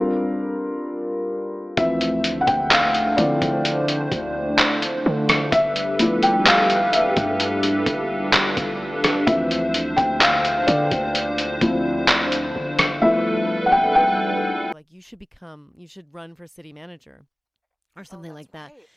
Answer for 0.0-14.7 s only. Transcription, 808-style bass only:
1.78 2.45 D2 loud
2.48 3.15 D2 loud
3.18 4.08 D3 loud
4.12 4.57 D2 loud
5.06 5.51 D3 loud
5.53 7.13 G1 loud
7.17 7.84 G2 loud
7.87 8.32 G1 loud
8.34 8.56 G1 loud
8.57 9.25 G1 loud
9.28 9.95 D2 loud
9.98 10.65 D2 loud
10.68 10.91 D3 loud
10.92 11.59 D2 loud
11.62 12.52 D2 loud
12.56 13.01 G1 loud

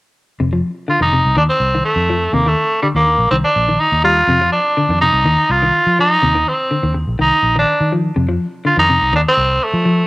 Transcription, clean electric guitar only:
0.40 0.49 C3 medium
0.53 0.70 F3 medium
0.88 0.97 D3 medium
1.01 1.09 D#3 medium
1.13 1.30 C3 medium
1.37 1.54 D#3 medium
1.75 1.92 D#3 medium
2.10 2.27 F3 medium
2.34 2.43 C3 medium
2.46 2.64 D#3 medium
2.83 2.92 D3 medium
2.96 3.04 D#3 medium
3.32 3.49 D#3 medium
3.69 3.85 D#3 medium
4.04 4.21 G3 medium
4.29 4.38 C3 medium
4.41 4.58 F3 medium
4.77 4.86 D3 medium
4.90 4.98 D#3 medium
5.02 5.19 C3 medium
5.25 5.42 D#3 medium
5.62 5.79 D#3 medium
5.99 6.16 F3 medium
6.22 6.31 C3 medium
6.35 6.52 D#3 medium
6.71 6.80 D3 medium
6.83 6.92 D#3 medium
6.94 muted clean electric guitar stroke medium
7.19 7.36 D#3 medium
7.56 7.73 D#3 medium
7.92 8.09 F3 medium
8.16 8.25 C3 medium
8.29 8.46 F3 medium
8.65 8.74 D3 medium
8.77 8.85 D#3 medium
8.89 9.06 C3 medium
9.13 9.30 D#3 medium
9.85 10.02 F3 medium

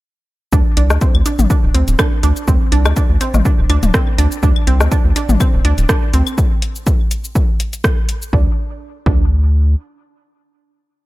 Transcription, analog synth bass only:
0.53 0.62 D2 loud
0.77 0.92 C2 medium
0.90 0.98 D2 medium
1.15 1.22 D2 loud
1.39 1.47 A1 loud
1.63 1.71 D1 medium
1.74 1.84 D2 medium
1.88 1.96 D1 medium
2.23 2.33 D2 loud
2.48 2.57 D2 loud
2.72 2.87 C2 medium
2.85 2.93 D2 medium
3.10 3.18 D2 loud
3.34 3.42 A1 loud
3.58 3.66 D1 medium
3.69 3.79 D2 medium
3.83 3.91 D1 medium
4.18 4.28 D2 loud
4.43 4.52 D2 loud
4.67 4.82 C2 medium
4.80 4.88 D2 medium
5.05 5.13 D2 loud
5.29 5.37 A1 loud
5.54 5.61 D1 medium
5.65 5.74 D2 medium
5.78 5.86 D1 medium
6.13 6.23 D2 loud
8.33 8.47 D2 loud
9.06 9.75 D2 loud

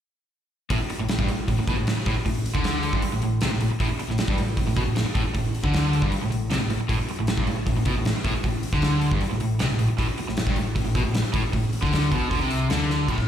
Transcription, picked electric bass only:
0.70 0.79 A1 medium
0.90 muted picked electric bass stroke soft
1.00 1.08 A1 medium
1.09 1.18 A1 medium
1.19 1.27 G1 loud
1.28 1.46 A1 medium
1.48 1.57 A1 medium
1.57 1.67 A1 medium
1.68 1.76 B1 medium
1.76 1.86 A1 medium
1.86 1.96 A1 medium
1.96 muted picked electric bass stroke soft
2.06 2.15 A1 loud
2.16 muted picked electric bass stroke soft
2.26 2.44 A1 medium
2.55 2.91 D2 medium
2.93 3.02 G1 medium
3.03 muted picked electric bass stroke soft
3.12 3.22 A1 medium
3.22 3.40 A1 medium
3.41 3.51 C2 loud
3.51 3.60 A1 medium
3.61 3.70 A1 medium
3.71 muted picked electric bass stroke soft
3.80 3.89 A1 loud
3.91 muted picked electric bass stroke soft
4.00 muted picked electric bass stroke soft
4.09 4.18 A1 medium
4.19 4.27 A1 medium
4.28 4.37 G1 loud
4.38 4.56 A1 medium
4.57 4.67 A1 medium
4.67 4.76 A1 medium
4.76 4.86 B1 medium
4.87 4.96 A1 medium
4.97 5.06 A1 medium
5.06 muted picked electric bass stroke soft
5.15 5.25 A1 medium
5.26 muted picked electric bass stroke soft
5.34 5.53 A1 medium
5.63 6.00 D2 medium
6.02 6.12 G1 medium
6.13 muted picked electric bass stroke soft
6.22 6.31 A1 medium
6.32 6.50 A1 medium
6.51 6.60 C2 medium
6.61 6.69 A1 medium
6.70 6.79 A1 medium
6.80 muted picked electric bass stroke soft
6.89 6.99 A1 loud
7.09 muted picked electric bass stroke soft
7.19 7.27 A1 medium
7.28 7.37 A1 medium
7.37 7.46 G1 loud
7.47 7.65 A1 medium
7.67 7.76 A1 medium
7.76 7.85 A1 medium
7.86 7.95 B1 medium
7.96 8.05 A1 medium
8.06 8.14 A1 medium
8.15 muted picked electric bass stroke soft
8.24 8.34 A1 loud
8.35 muted picked electric bass stroke soft
8.44 8.62 A1 medium
8.73 9.09 D2 medium
9.12 9.21 G1 loud
9.22 muted picked electric bass stroke soft
9.32 9.41 A1 medium
9.42 9.59 A1 medium
9.61 9.70 C2 medium
9.70 9.79 A1 medium
9.80 9.89 A1 medium
9.90 muted picked electric bass stroke soft
9.99 10.08 A1 loud
10.19 muted picked electric bass stroke soft
10.28 10.37 A1 medium
10.38 10.46 A1 medium
10.47 10.56 G1 loud
10.57 10.75 A1 medium
10.76 10.85 A1 medium
10.86 10.94 A1 medium
10.95 11.04 B1 medium
11.06 11.15 A1 medium
11.16 11.24 A1 medium
11.25 muted picked electric bass stroke soft
11.34 11.43 A1 loud
11.44 muted picked electric bass stroke soft
11.53 11.71 A1 medium
11.82 12.10 D2 medium
12.12 12.30 B1 loud
12.31 12.40 D2 medium
12.42 12.68 C2 medium
12.70 13.06 D2 medium
13.08 13.17 A1 medium
13.18 13.27 A1 medium

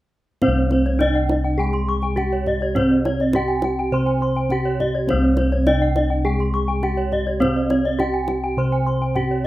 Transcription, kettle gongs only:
0.42 2.13 C4 soft
0.47 3.90 C2 medium
1.01 1.09 C#4 soft
2.17 2.25 C#4 soft
2.75 4.46 C4 medium
3.34 3.42 C#4 soft
3.92 5.63 C3 medium
4.49 4.57 C#4 soft
5.08 6.79 C4 medium
5.12 8.56 C2 medium
5.67 5.75 C#4 soft
6.82 6.90 C#4 soft
7.41 9.12 C4 medium
7.99 8.07 C#4 soft
8.57 9.46 C3 medium
9.16 9.24 C#4 soft

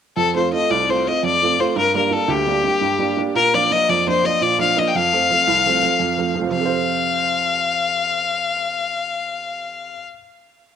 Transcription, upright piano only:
0.17 0.51 F2 medium
0.35 0.51 A3 soft
0.35 0.52 C4 soft
0.35 0.52 F4 soft
0.53 0.81 A3 soft
0.53 0.81 C4 soft
0.53 0.81 F4 soft
0.70 1.05 C2 medium
0.89 1.05 A3 soft
0.89 1.05 C4 soft
0.89 1.06 F4 soft
1.06 1.35 A3 soft
1.06 1.35 C4 soft
1.06 1.35 F4 soft
1.23 1.58 F2 medium
1.42 1.57 A3 soft
1.42 1.57 C4 soft
1.42 1.58 F4 soft
1.59 1.72 A3 soft
1.59 1.72 C4 soft
1.59 1.73 F4 soft
1.76 2.10 G2 medium
1.94 2.09 G3 soft
1.94 2.09 A#3 soft
1.94 2.09 D4 soft
2.11 2.40 G3 soft
2.11 2.40 A#3 soft
2.11 2.40 D4 soft
2.28 2.63 D2 medium
2.47 2.62 G3 soft
2.47 2.63 A#3 soft
2.47 2.63 D4 medium
2.63 2.93 G3 soft
2.63 2.93 A#3 soft
2.63 2.93 D4 soft
2.81 3.16 G2 medium
2.99 3.15 G3 soft
2.99 3.15 A#3 soft
2.99 3.16 D4 medium
3.16 3.31 G3 soft
3.16 3.31 A#3 soft
3.16 3.31 D4 medium
3.35 3.70 A#2 medium
3.54 3.70 F3 soft
3.54 3.69 A#3 soft
3.54 3.70 D4 medium
3.71 4.00 F3 soft
3.71 4.00 A#3 soft
3.71 4.00 D4 soft
3.89 4.23 F2 medium
4.07 4.22 F3 soft
4.07 4.23 A#3 soft
4.07 4.23 D4 soft
4.23 4.52 F3 soft
4.23 4.53 A#3 soft
4.23 4.53 D4 soft
4.41 4.76 A#2 medium
4.59 4.75 F3 soft
4.59 4.75 A#3 soft
4.59 4.76 D4 soft
4.76 4.90 F3 soft
4.76 4.91 A#3 soft
4.76 4.91 D4 medium
4.95 5.29 F2 medium
5.13 5.29 F3 medium
5.13 5.29 A3 soft
5.13 5.30 C4 medium
5.31 5.59 F3 soft
5.31 5.59 A3 soft
5.31 5.60 C4 soft
5.48 5.82 C2 medium
5.66 5.81 F3 soft
5.66 5.81 A3 soft
5.66 5.82 C4 medium
5.83 6.11 F3 soft
5.83 6.12 A3 soft
5.83 6.12 C4 soft
5.99 6.35 F2 medium
6.18 6.34 F3 soft
6.18 6.34 A3 soft
6.18 6.35 C4 soft
6.35 6.49 F3 soft
6.35 6.50 A3 soft
6.35 6.50 C4 soft
6.42 9.94 F2 medium
6.46 9.98 C3 soft
6.51 10.03 F3 soft
6.56 10.08 C4 soft
6.61 10.13 A4 soft
6.65 10.17 C5 medium

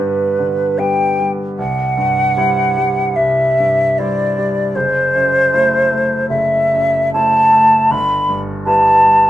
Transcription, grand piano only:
0.00 1.61 G2 soft
0.00 0.39 D3 soft
0.00 0.78 G3 soft
0.00 0.78 B3 soft
0.00 0.79 B4 soft
0.39 1.03 D3 soft
0.78 1.14 G3 soft
0.78 1.14 B3 soft
0.78 1.14 B4 soft
1.20 1.58 G3 soft
1.59 3.13 C2 soft
1.98 2.60 G2 soft
2.37 2.72 G3 soft
2.37 2.73 E4 soft
2.37 2.73 C5 soft
2.78 3.42 G3 soft
3.17 4.71 C2 soft
3.59 4.21 G2 soft
3.99 4.33 G3 soft
3.99 4.33 E4 soft
3.99 4.34 C5 soft
4.38 4.76 G3 soft
4.76 6.26 F#1 soft
5.15 5.76 F#2 soft
5.53 5.87 A3 soft
5.53 5.88 E4 soft
5.53 5.88 C5 soft
5.91 6.54 A3 soft
6.30 7.88 F#1 soft
6.73 7.38 F#2 soft
7.14 7.49 A3 soft
7.14 7.50 E4 soft
7.14 7.50 C5 soft
7.53 7.91 A3 soft
7.91 9.29 G1 soft
8.29 8.89 G2 soft
8.66 9.00 G3 soft
8.66 9.00 E4 soft
8.66 9.00 B4 soft
9.04 9.29 G3 soft

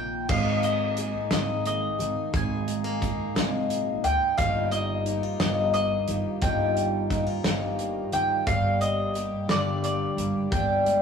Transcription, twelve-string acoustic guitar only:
0.28 0.95 G#3 medium
0.28 0.97 A#3 medium
0.28 0.98 D#4 medium
0.28 0.97 G#4 medium
0.96 1.31 G#3 medium
0.96 1.31 A#3 medium
0.96 1.30 D#4 medium
0.96 1.30 G#4 medium
1.31 2.00 G#3 soft
1.31 2.01 A#3 soft
1.31 2.00 D#4 medium
1.31 1.97 G#4 medium
1.99 2.32 A#3 soft
1.99 2.33 D#4 soft
1.99 2.33 G#4 medium
2.33 2.99 G#3 medium
2.33 3.01 A#3 medium
2.33 3.02 D#4 medium
2.33 3.02 G#4 medium
3.00 3.35 G#3 medium
3.00 3.35 A#3 medium
3.00 3.35 D#4 medium
3.00 3.34 G#4 medium
3.35 4.04 G#3 medium
3.35 4.06 A#3 medium
3.35 4.05 D#4 medium
3.35 4.03 G#4 medium
4.04 4.39 A#3 soft
4.04 4.39 D#4 medium
4.04 4.38 G#4 medium
4.39 5.07 G2 medium
4.39 5.07 D#3 medium
4.39 5.05 F3 medium
4.39 5.07 A#3 medium
4.39 5.07 D#4 medium
4.39 5.08 G4 medium
5.06 5.40 F3 medium
5.06 5.40 A#3 medium
5.06 5.39 D#4 medium
5.06 5.39 G4 medium
5.40 6.09 G2 medium
5.40 6.09 D#3 soft
5.40 6.09 F3 soft
5.40 6.09 A#3 medium
5.40 6.07 D#4 medium
5.40 6.07 G4 medium
6.07 6.41 F3 soft
6.07 6.41 A#3 soft
6.07 6.41 D#4 soft
6.07 6.42 G4 medium
6.41 7.10 G2 medium
6.41 7.10 D#3 medium
6.41 7.09 F3 medium
6.41 7.11 A#3 medium
6.41 7.11 D#4 medium
6.41 7.12 G4 medium
7.10 7.44 F3 medium
7.10 7.43 A#3 medium
7.10 7.43 D#4 medium
7.10 7.43 G4 medium
7.44 8.13 G2 medium
7.44 8.13 D#3 medium
7.44 8.13 F3 medium
7.44 8.13 A#3 medium
7.44 8.12 D#4 medium
7.44 8.12 G4 medium
8.12 8.47 F3 soft
8.12 8.47 A#3 soft
8.12 8.47 D#4 soft
8.12 8.47 G4 medium
8.47 9.15 G2 medium
8.47 9.15 D3 medium
8.47 9.13 G3 medium
8.47 9.13 A#3 medium
8.47 9.15 G4 medium
9.14 9.48 G3 medium
9.14 9.49 A#3 medium
9.14 9.47 G4 medium
9.48 10.18 G2 medium
9.48 10.18 D3 medium
9.48 10.18 G3 medium
9.48 10.17 A#3 medium
9.48 10.17 D4 medium
9.48 10.16 G4 medium
10.17 10.51 G3 soft
10.17 10.51 A#3 soft
10.17 10.52 D4 soft
10.17 10.51 G4 medium
10.52 11.02 G2 medium
10.52 11.02 D3 medium
10.52 11.02 G3 medium
10.52 11.02 A#3 medium
10.52 11.02 D4 medium
10.52 11.02 G4 medium

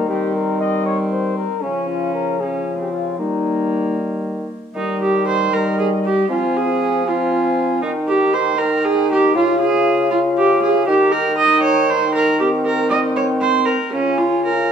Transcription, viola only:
0.10 1.60 C4 medium
1.63 2.39 C#4 medium
2.41 2.77 C#4 medium
2.78 3.20 C4 soft
3.18 4.55 A#3 medium
4.75 4.99 D#4 medium
5.02 5.26 G4 medium
5.27 5.55 C5 medium
5.53 5.78 A#4 medium
5.79 5.87 G#4 medium
6.05 6.29 G4 medium
6.30 6.58 F4 medium
6.56 7.09 G#4 medium
7.07 7.81 F4 medium
7.82 7.90 D#4 medium
8.08 8.35 G4 medium
8.33 8.60 C5 medium
8.58 8.86 A#4 medium
8.84 9.10 G#4 loud
9.12 9.35 G4 loud
9.36 9.59 F4 loud
9.60 10.10 G#4 loud
10.11 10.19 F4 medium
10.37 10.62 G4 loud
10.62 10.87 G#4 loud
10.87 11.13 G4 loud
11.11 11.37 A#4 medium
11.37 11.62 D#5 loud
11.63 11.91 C#5 loud
11.89 12.14 C5 loud
12.14 12.39 A#4 medium
12.40 12.48 G4 medium
12.65 12.89 A#4 medium
12.90 12.98 D#5 medium
13.16 13.24 C#5 medium
13.41 13.67 C5 loud
13.65 13.92 A#4 medium
13.93 14.19 C#4 medium
14.18 14.44 F4 medium
14.45 14.72 A#4 medium

